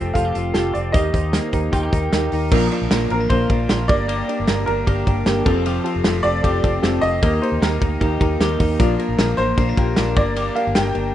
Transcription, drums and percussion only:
0.15 kick, closed hi-hat
0.35 closed hi-hat
0.54 snare, closed hi-hat
0.75 closed hi-hat
0.94 kick, closed hi-hat
1.14 kick, closed hi-hat
1.33 snare, closed hi-hat
1.53 kick, closed hi-hat
1.73 kick, closed hi-hat
1.93 kick, closed hi-hat
2.13 snare, closed hi-hat
2.32 open hi-hat
2.52 kick, crash
2.72 ride
2.91 snare, ride
3.10 ride
3.30 kick, ride
3.50 kick, ride
3.69 snare, ride
3.89 kick, ride
4.09 ride
4.29 ride
4.48 snare, ride
4.67 ride
4.87 kick, ride
5.07 kick, ride
5.26 snare, ride
5.46 kick, crash
5.66 ride
5.86 ride
6.04 snare, ride
6.24 ride
6.44 kick, ride
6.64 kick, ride
6.83 snare, ride
7.03 ride
7.23 kick, ride
7.43 ride
7.62 snare, ride
7.82 kick, ride
8.01 kick, ride
8.21 kick, ride
8.41 snare, ride
8.60 kick, open hi-hat, ride
8.80 kick, hi-hat pedal, ride
8.99 ride
9.19 snare, ride
9.38 ride
9.58 kick, ride
9.77 kick, ride
9.96 snare, ride
10.16 kick, ride
10.36 ride
10.56 ride
10.75 snare, ride
10.95 ride

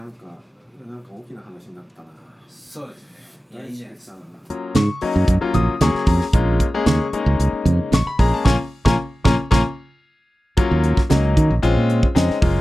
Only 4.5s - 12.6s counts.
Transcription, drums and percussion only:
4.75 snare, closed hi-hat, muted conga, high conga
5.01 open hi-hat
5.28 kick, closed hi-hat, muted conga
5.54 closed hi-hat, muted conga, high conga, low conga
5.81 snare, closed hi-hat, high conga
5.95 snare
6.06 kick, open hi-hat
6.21 snare
6.33 kick, closed hi-hat
6.60 kick, closed hi-hat
6.86 snare, closed hi-hat, muted conga, high conga
7.13 closed hi-hat
7.40 closed hi-hat
7.66 closed hi-hat, muted conga, high conga
7.92 snare, closed hi-hat, high conga
8.19 kick, open hi-hat
8.45 kick, snare, high conga
8.86 kick, snare, high conga
9.25 kick, snare, high conga
9.52 kick, snare, high conga
10.57 kick, closed hi-hat, muted conga
10.84 closed hi-hat
10.97 kick, snare
11.10 snare, closed hi-hat, high conga
11.37 kick, closed hi-hat
11.63 closed hi-hat
11.90 closed hi-hat, muted conga
12.03 kick
12.16 snare, closed hi-hat, high conga
12.30 snare
12.42 kick, open hi-hat

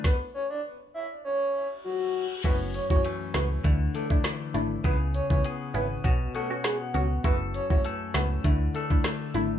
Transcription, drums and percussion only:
0.04 kick, snare
2.44 kick, closed hi-hat, crash
2.74 closed hi-hat
2.90 kick
3.04 closed hi-hat
3.34 cross-stick, snare, closed hi-hat
3.64 kick, closed hi-hat
3.95 closed hi-hat
4.10 kick
4.24 cross-stick, snare, closed hi-hat
4.54 closed hi-hat
4.84 kick, closed hi-hat
5.14 closed hi-hat
5.30 kick
5.45 closed hi-hat
5.75 closed hi-hat
6.04 kick, closed hi-hat
6.35 closed hi-hat
6.64 cross-stick, snare, closed hi-hat
6.94 closed hi-hat
7.24 kick, closed hi-hat
7.54 closed hi-hat
7.70 kick
7.85 closed hi-hat
8.14 cross-stick, snare, closed hi-hat
8.44 kick, closed hi-hat
8.75 closed hi-hat
8.90 kick
9.04 cross-stick, snare, closed hi-hat
9.34 closed hi-hat

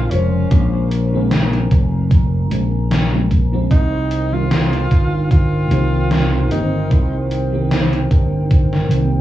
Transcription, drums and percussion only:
0.11 closed hi-hat
0.51 kick, closed hi-hat
0.91 closed hi-hat
1.31 snare, closed hi-hat
1.53 closed hi-hat
1.71 kick, closed hi-hat
2.11 kick, closed hi-hat
2.51 closed hi-hat
2.91 snare, closed hi-hat
3.31 kick, closed hi-hat
3.71 kick, closed hi-hat
4.11 closed hi-hat
4.51 snare, closed hi-hat
4.73 closed hi-hat
4.91 kick, closed hi-hat
5.31 kick, closed hi-hat
5.71 closed hi-hat
6.11 snare, closed hi-hat
6.51 closed hi-hat
6.91 kick, closed hi-hat
7.31 closed hi-hat
7.71 snare, closed hi-hat
7.93 closed hi-hat
8.11 kick, closed hi-hat
8.51 kick, closed hi-hat
8.73 snare
8.91 closed hi-hat

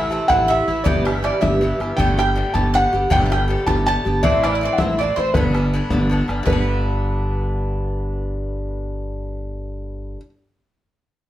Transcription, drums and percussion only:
0.30 bodhran
0.50 bodhran
0.86 bodhran
1.07 bodhran
1.24 bodhran
1.43 bodhran
1.64 bodhran
1.81 bodhran
1.98 bodhran
2.19 bodhran
2.55 bodhran
2.75 bodhran
3.11 bodhran
3.32 bodhran
3.68 bodhran
3.88 bodhran
4.24 bodhran
4.43 bodhran
4.78 bodhran
4.99 bodhran
5.35 bodhran
5.55 bodhran
5.90 bodhran
6.12 bodhran
6.29 bodhran
6.46 bodhran

